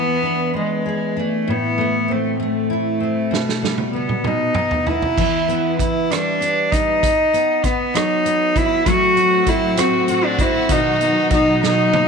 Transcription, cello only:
0.00 0.57 B3 medium
0.57 1.22 G#3 medium
1.20 1.52 A3 medium
1.50 2.13 B3 medium
2.11 2.41 A3 medium
2.43 3.91 A3 medium
3.94 4.28 B3 medium
4.27 4.89 D#4 medium
4.87 5.79 E4 medium
5.80 6.12 E4 medium
6.11 6.73 D4 medium
6.72 7.66 D#4 medium
7.65 7.97 B3 medium
7.95 8.58 D#4 medium
8.56 8.89 E4 medium
8.88 9.50 F#4 loud
9.48 9.79 E4 loud
9.78 10.09 F#4 medium
10.09 10.26 F#4 medium
10.25 10.42 D4 medium
10.41 10.72 E4 medium
10.71 11.32 D#4 medium
11.34 11.62 D#4 medium
11.64 12.08 D#4 medium

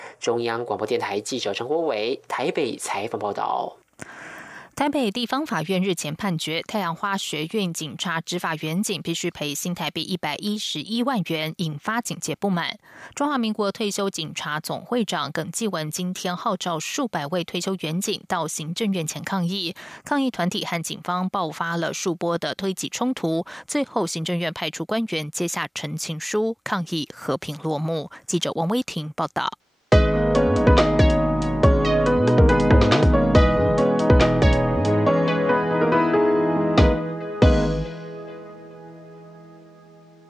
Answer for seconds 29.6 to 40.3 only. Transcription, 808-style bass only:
29.92 30.47 G#1 loud
30.46 30.58 G#2 loud
30.56 30.66 G#1 loud
30.67 30.98 G#1 loud
30.99 31.61 G#1 loud
31.63 32.18 G#1 loud
32.17 32.37 B2 loud
32.38 32.69 G#1 loud
32.71 32.93 G#2 loud
32.92 33.02 D#3 loud
33.03 33.34 G#1 loud
33.35 33.58 E1 loud
33.56 33.68 G#2 loud
33.67 33.77 E1 loud
34.10 34.41 E1 loud
34.42 34.76 E1 loud
34.74 35.05 G#2 loud
36.78 36.90 G#1 loud
37.42 37.82 G#1 loud

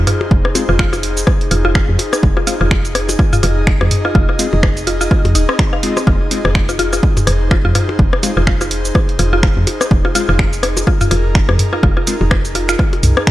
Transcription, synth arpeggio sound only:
0.07 0.11 F4 medium
0.69 0.73 F4 medium
0.79 0.85 F4 loud
0.93 0.96 F4 medium
1.51 1.57 F4 medium
1.65 1.69 F4 loud
1.75 1.79 F4 medium
2.37 2.41 F4 medium
2.47 2.53 F4 loud
2.61 2.64 F4 medium
3.19 3.25 F4 medium
3.33 3.37 F4 loud
3.43 3.47 F4 medium
4.05 4.09 F4 medium
4.15 4.21 F4 loud
4.29 4.31 F4 medium
4.87 4.93 F4 medium
5.01 5.05 F4 loud
5.11 5.15 F4 medium
5.35 5.44 D#4 medium
5.49 5.53 C4 loud
5.73 5.77 F5 medium
5.97 6.00 C4 medium
6.07 6.11 F4 medium
6.69 6.73 F4 medium
6.79 6.85 F4 loud
6.93 6.96 F4 medium
7.51 7.57 F4 medium
7.65 7.69 F4 loud
7.75 7.79 F4 medium
8.37 8.41 F4 medium
8.47 8.53 F4 loud
8.61 8.64 F4 medium
9.19 9.25 F4 medium
9.33 9.37 F4 loud
9.43 9.47 F4 medium
10.05 10.09 F4 medium
10.15 10.21 F4 loud
10.29 10.32 F4 medium
10.87 10.93 F4 medium
11.01 11.05 F4 loud
11.11 11.15 F4 medium
11.73 11.77 F4 medium
11.83 11.89 F4 loud
11.97 12.00 F4 medium
12.55 12.61 F4 medium
12.69 12.73 F4 loud
12.79 12.83 F4 medium

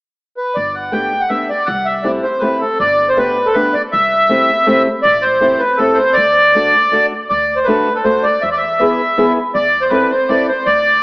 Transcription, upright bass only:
0.57 1.05 G1 medium
1.68 2.16 C2 medium
2.80 3.29 G1 medium
3.93 4.42 C2 medium
5.05 5.54 A1 medium
6.17 6.66 D2 medium
7.30 7.79 D2 medium
8.43 8.92 E2 medium
9.55 10.03 E2 medium
10.66 11.03 D2 medium

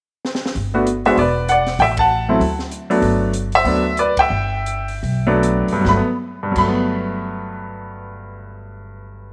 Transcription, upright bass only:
0.55 1.14 G1 medium
1.17 1.76 E1 medium
1.79 2.37 A1 medium
2.40 2.99 D2 medium
3.02 3.61 G1 medium
3.65 4.27 D2 medium
4.30 4.99 G1 medium
5.03 5.63 B1 medium
5.67 muted upright bass stroke soft
5.85 5.99 G1 medium
6.55 9.33 G1 medium

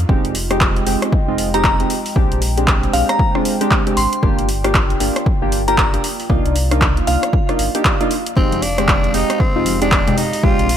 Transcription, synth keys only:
0.09 0.35 G#3 medium
0.09 0.35 C4 medium
0.09 0.35 D#4 medium
0.09 0.35 G4 loud
0.51 0.84 G#3 medium
0.51 0.84 C4 medium
0.51 0.84 D#4 medium
0.51 0.84 G4 medium
0.87 1.12 G#3 medium
0.87 1.12 C4 medium
0.87 1.12 D#4 medium
0.87 1.12 G4 medium
1.28 1.49 G#3 medium
1.28 1.49 C4 medium
1.28 1.49 D#4 medium
1.28 1.49 F4 medium
1.54 1.75 G#3 medium
1.54 1.75 C4 medium
1.54 1.75 D#4 medium
1.54 1.75 G4 loud
1.80 1.94 G#3 medium
1.80 1.94 C4 medium
1.80 1.94 D#4 medium
1.80 1.94 G4 medium
2.16 2.42 G#3 medium
2.16 2.42 C4 medium
2.16 2.42 D4 medium
2.16 2.42 G4 loud
2.58 2.91 G#3 medium
2.58 2.91 C4 medium
2.58 2.91 D4 medium
2.58 2.91 G4 medium
2.93 3.19 G#3 medium
2.93 3.19 C4 medium
2.93 3.19 D4 medium
2.93 3.19 G4 medium
3.35 3.56 G#3 medium
3.35 3.56 C4 medium
3.35 3.56 D4 medium
3.35 3.56 F4 medium
3.61 3.82 G#3 medium
3.61 3.82 C4 medium
3.61 3.82 D4 medium
3.61 3.82 G4 loud
3.87 4.01 G#3 medium
3.87 4.01 C4 medium
3.87 4.01 D4 medium
3.87 4.01 G4 medium
4.23 4.48 A#3 medium
4.23 4.48 D4 medium
4.23 4.48 F4 medium
4.23 4.48 G4 loud
4.64 4.98 A#3 medium
4.64 4.98 D4 medium
4.64 4.98 F4 medium
4.64 4.98 G4 medium
5.00 5.26 A#3 medium
5.00 5.26 D4 medium
5.00 5.26 F4 medium
5.00 5.26 G4 medium
5.42 5.63 A#3 medium
5.42 5.63 D4 medium
5.42 5.63 F4 medium
5.42 5.63 G4 medium
5.68 5.89 A#3 medium
5.68 5.89 D4 medium
5.68 5.89 F4 medium
5.68 5.89 G4 loud
5.94 6.08 A#3 medium
5.94 6.08 D4 medium
5.94 6.08 F4 medium
5.94 6.08 G4 medium
6.30 6.55 A#3 medium
6.30 6.55 D4 medium
6.30 6.55 D#4 medium
6.30 6.55 F4 loud
6.71 7.05 A#3 medium
6.71 7.05 D4 medium
6.71 7.05 D#4 medium
6.71 7.05 F4 medium
7.07 7.33 A#3 medium
7.07 7.33 D4 medium
7.07 7.33 D#4 medium
7.07 7.33 F4 medium
7.49 7.70 A#3 medium
7.49 7.70 D4 medium
7.49 7.70 D#4 medium
7.49 7.70 F4 medium
7.75 7.97 A#3 medium
7.75 7.97 D4 medium
7.75 7.97 D#4 medium
7.75 7.97 G4 medium
8.01 8.14 A#3 medium
8.01 8.14 D4 medium
8.01 8.14 D#4 medium
8.01 8.14 F4 loud
8.37 8.62 G#3 medium
8.37 8.62 C4 medium
8.37 8.62 D#4 medium
8.37 8.62 G4 loud
8.78 9.12 D#3 medium
8.78 9.12 G#3 medium
8.78 9.12 C4 medium
8.78 9.12 G4 medium
9.14 9.40 G#3 medium
9.14 9.40 C4 medium
9.14 9.40 D#4 medium
9.14 9.40 G4 medium
9.56 9.77 G#3 medium
9.56 9.77 C4 medium
9.56 9.77 D#4 medium
9.56 9.77 F4 medium
9.82 10.03 G#3 medium
9.82 10.03 C4 medium
9.82 10.03 D#4 medium
9.82 10.03 G4 loud
10.07 10.21 G#3 medium
10.07 10.21 C4 medium
10.07 10.21 D#4 medium
10.07 10.21 G4 medium
10.43 10.69 G#3 medium
10.43 10.69 C4 medium
10.43 10.69 D4 medium
10.43 10.69 G4 loud

